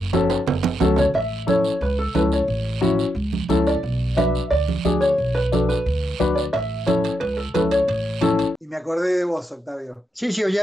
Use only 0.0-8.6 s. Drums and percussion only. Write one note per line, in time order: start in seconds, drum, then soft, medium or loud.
0.13 high conga medium
0.13 high timbale medium
0.13 short guiro medium
0.30 high timbale medium
0.30 short guiro medium
0.47 cowbell medium
0.47 low conga medium
0.47 low timbale medium
0.47 long guiro medium
0.63 high conga medium
0.63 low timbale medium
0.80 high conga medium
0.80 low timbale medium
0.80 short guiro medium
0.96 low conga medium
0.96 low timbale medium
0.96 short guiro medium
1.14 long guiro medium
1.48 high conga medium
1.48 short guiro medium
1.64 short guiro medium
1.81 long guiro medium
2.15 high conga medium
2.15 short guiro medium
2.32 short guiro medium
2.48 long guiro medium
2.82 high conga medium
2.82 short guiro medium
2.99 short guiro medium
3.16 long guiro medium
3.33 high conga medium
3.50 high conga medium
3.50 short guiro medium
3.67 short guiro medium
3.84 long guiro medium
4.18 high conga medium
4.18 short guiro medium
4.35 short guiro medium
4.51 long guiro medium
4.68 high conga medium
4.85 high conga medium
4.85 short guiro medium
5.02 short guiro medium
5.18 long guiro medium
5.53 high conga medium
5.53 short guiro medium
5.70 short guiro medium
5.87 long guiro medium
6.20 high conga medium
6.20 short guiro medium
6.37 short guiro medium
6.54 high timbale medium
6.54 long guiro medium
6.87 high conga medium
6.87 high timbale medium
6.87 short guiro medium
7.04 high timbale medium
7.04 short guiro medium
7.21 high timbale medium
7.21 long guiro medium
7.55 high conga medium
7.55 high timbale medium
7.55 short guiro medium
7.71 high timbale medium
7.71 short guiro medium
7.89 high timbale medium
7.89 long guiro medium
8.22 high conga medium
8.22 high timbale medium
8.22 short guiro medium
8.39 high timbale medium
8.39 short guiro medium